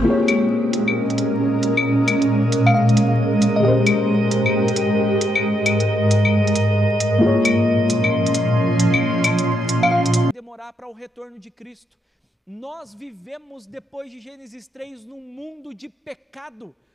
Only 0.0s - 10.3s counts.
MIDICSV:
0, 0, Header, 1, 6, 480
1, 0, Start_track
1, 0, Tempo, 447761
1, 63, Time_signature, 4, 2, 24, 8
1, 11049, End_track
2, 0, Start_track
2, 0, Title_t, "FM electric piano"
2, 0, Program_c, 0, 5
2, 2857, Note_on_c, 0, 77, 78
2, 2912, Note_off_c, 0, 77, 0
2, 2942, Note_on_c, 0, 77, 64
2, 3041, Note_off_c, 0, 77, 0
2, 3820, Note_on_c, 0, 75, 73
2, 3874, Note_off_c, 0, 75, 0
2, 3910, Note_on_c, 0, 75, 67
2, 4005, Note_off_c, 0, 75, 0
2, 10537, Note_on_c, 0, 77, 80
2, 10592, Note_off_c, 0, 77, 0
2, 10627, Note_on_c, 0, 77, 66
2, 10723, Note_off_c, 0, 77, 0
2, 11049, End_track
3, 0, Start_track
3, 0, Title_t, "Synth texture"
3, 0, Program_c, 1, 99
3, 63, Note_on_c, 1, 75, 83
3, 11049, Note_off_c, 1, 75, 0
3, 11049, End_track
4, 0, Start_track
4, 0, Title_t, "Felt piano"
4, 0, Program_c, 2, 0
4, 0, Control_c, 2, 64, 127
4, 19, Note_on_c, 2, 58, 68
4, 48, Note_on_c, 2, 65, 61
4, 77, Control_c, 2, 64, 0
4, 77, Note_on_c, 2, 68, 61
4, 105, Note_on_c, 2, 73, 75
4, 269, Control_c, 2, 64, 127
4, 3858, Note_on_c, 2, 56, 71
4, 3860, Note_off_c, 2, 58, 0
4, 3875, Note_off_c, 2, 65, 0
4, 3888, Note_on_c, 2, 67, 64
4, 3889, Note_off_c, 2, 68, 0
4, 3903, Note_off_c, 2, 73, 0
4, 3917, Note_on_c, 2, 70, 65
4, 3918, Control_c, 2, 64, 0
4, 3945, Note_on_c, 2, 72, 76
4, 4116, Control_c, 2, 64, 127
4, 7700, Note_off_c, 2, 56, 0
4, 7700, Note_on_c, 2, 58, 69
4, 7715, Note_off_c, 2, 67, 0
4, 7729, Note_off_c, 2, 70, 0
4, 7729, Note_on_c, 2, 65, 65
4, 7743, Note_off_c, 2, 72, 0
4, 7755, Control_c, 2, 64, 0
4, 7756, Note_on_c, 2, 68, 67
4, 7786, Note_on_c, 2, 73, 76
4, 7914, Control_c, 2, 64, 127
4, 11049, Note_off_c, 2, 58, 0
4, 11049, Note_off_c, 2, 65, 0
4, 11049, Note_off_c, 2, 68, 0
4, 11049, Note_off_c, 2, 73, 0
4, 11049, End_track
5, 0, Start_track
5, 0, Title_t, "Ambient pad"
5, 0, Program_c, 3, 92
5, 60, Note_on_c, 3, 70, 81
5, 61, Note_on_c, 3, 46, 75
5, 62, Note_on_c, 3, 56, 68
5, 62, Note_on_c, 3, 61, 68
5, 3864, Note_off_c, 3, 46, 0
5, 3864, Note_off_c, 3, 61, 0
5, 3900, Note_on_c, 3, 44, 75
5, 3900, Note_on_c, 3, 67, 71
5, 5803, Note_off_c, 3, 67, 0
5, 7699, Note_off_c, 3, 70, 0
5, 7700, Note_off_c, 3, 56, 0
5, 7703, Note_off_c, 3, 44, 0
5, 7745, Note_on_c, 3, 61, 71
5, 7748, Note_on_c, 3, 46, 77
5, 7749, Note_on_c, 3, 53, 68
5, 7750, Note_on_c, 3, 84, 84
5, 11049, Note_off_c, 3, 46, 0
5, 11049, Note_off_c, 3, 53, 0
5, 11049, Note_off_c, 3, 61, 0
5, 11049, Note_off_c, 3, 84, 0
5, 11049, End_track
6, 0, Start_track
6, 0, Title_t, "Drums"
6, 302, Note_on_c, 9, 42, 52
6, 302, Note_on_c, 9, 75, 58
6, 410, Note_off_c, 9, 42, 0
6, 410, Note_off_c, 9, 75, 0
6, 786, Note_on_c, 9, 42, 52
6, 893, Note_off_c, 9, 42, 0
6, 940, Note_on_c, 9, 75, 47
6, 1047, Note_off_c, 9, 75, 0
6, 1180, Note_on_c, 9, 42, 29
6, 1266, Note_off_c, 9, 42, 0
6, 1266, Note_on_c, 9, 42, 51
6, 1373, Note_off_c, 9, 42, 0
6, 1745, Note_on_c, 9, 42, 51
6, 1853, Note_off_c, 9, 42, 0
6, 1900, Note_on_c, 9, 75, 60
6, 2008, Note_off_c, 9, 75, 0
6, 2226, Note_on_c, 9, 42, 50
6, 2226, Note_on_c, 9, 75, 56
6, 2333, Note_off_c, 9, 42, 0
6, 2333, Note_off_c, 9, 75, 0
6, 2377, Note_on_c, 9, 42, 29
6, 2485, Note_off_c, 9, 42, 0
6, 2704, Note_on_c, 9, 42, 52
6, 2812, Note_off_c, 9, 42, 0
6, 2858, Note_on_c, 9, 75, 46
6, 2965, Note_off_c, 9, 75, 0
6, 3099, Note_on_c, 9, 42, 30
6, 3183, Note_off_c, 9, 42, 0
6, 3183, Note_on_c, 9, 42, 52
6, 3291, Note_off_c, 9, 42, 0
6, 3664, Note_on_c, 9, 42, 52
6, 3771, Note_off_c, 9, 42, 0
6, 4143, Note_on_c, 9, 42, 49
6, 4143, Note_on_c, 9, 75, 56
6, 4250, Note_off_c, 9, 42, 0
6, 4250, Note_off_c, 9, 75, 0
6, 4624, Note_on_c, 9, 42, 49
6, 4731, Note_off_c, 9, 42, 0
6, 4779, Note_on_c, 9, 75, 44
6, 4886, Note_off_c, 9, 75, 0
6, 5020, Note_on_c, 9, 42, 30
6, 5106, Note_off_c, 9, 42, 0
6, 5106, Note_on_c, 9, 42, 51
6, 5214, Note_off_c, 9, 42, 0
6, 5588, Note_on_c, 9, 42, 49
6, 5695, Note_off_c, 9, 42, 0
6, 5740, Note_on_c, 9, 75, 57
6, 5847, Note_off_c, 9, 75, 0
6, 6067, Note_on_c, 9, 42, 47
6, 6067, Note_on_c, 9, 75, 54
6, 6174, Note_off_c, 9, 42, 0
6, 6174, Note_off_c, 9, 75, 0
6, 6219, Note_on_c, 9, 42, 26
6, 6326, Note_off_c, 9, 42, 0
6, 6549, Note_on_c, 9, 42, 50
6, 6656, Note_off_c, 9, 42, 0
6, 6700, Note_on_c, 9, 75, 46
6, 6807, Note_off_c, 9, 75, 0
6, 6941, Note_on_c, 9, 42, 28
6, 7027, Note_off_c, 9, 42, 0
6, 7027, Note_on_c, 9, 42, 50
6, 7134, Note_off_c, 9, 42, 0
6, 7508, Note_on_c, 9, 42, 49
6, 7615, Note_off_c, 9, 42, 0
6, 7987, Note_on_c, 9, 42, 46
6, 7987, Note_on_c, 9, 75, 56
6, 8094, Note_off_c, 9, 42, 0
6, 8094, Note_off_c, 9, 75, 0
6, 8466, Note_on_c, 9, 42, 46
6, 8574, Note_off_c, 9, 42, 0
6, 8619, Note_on_c, 9, 75, 45
6, 8726, Note_off_c, 9, 75, 0
6, 8860, Note_on_c, 9, 42, 27
6, 8946, Note_off_c, 9, 42, 0
6, 8946, Note_on_c, 9, 42, 48
6, 9053, Note_off_c, 9, 42, 0
6, 9428, Note_on_c, 9, 42, 46
6, 9536, Note_off_c, 9, 42, 0
6, 9581, Note_on_c, 9, 75, 53
6, 9688, Note_off_c, 9, 75, 0
6, 9907, Note_on_c, 9, 42, 47
6, 9907, Note_on_c, 9, 75, 58
6, 10014, Note_off_c, 9, 42, 0
6, 10014, Note_off_c, 9, 75, 0
6, 10061, Note_on_c, 9, 42, 28
6, 10168, Note_off_c, 9, 42, 0
6, 10387, Note_on_c, 9, 42, 49
6, 10495, Note_off_c, 9, 42, 0
6, 10540, Note_on_c, 9, 75, 46
6, 10648, Note_off_c, 9, 75, 0
6, 10781, Note_on_c, 9, 42, 29
6, 10866, Note_off_c, 9, 42, 0
6, 10866, Note_on_c, 9, 42, 49
6, 10973, Note_off_c, 9, 42, 0
6, 11049, End_track
0, 0, End_of_file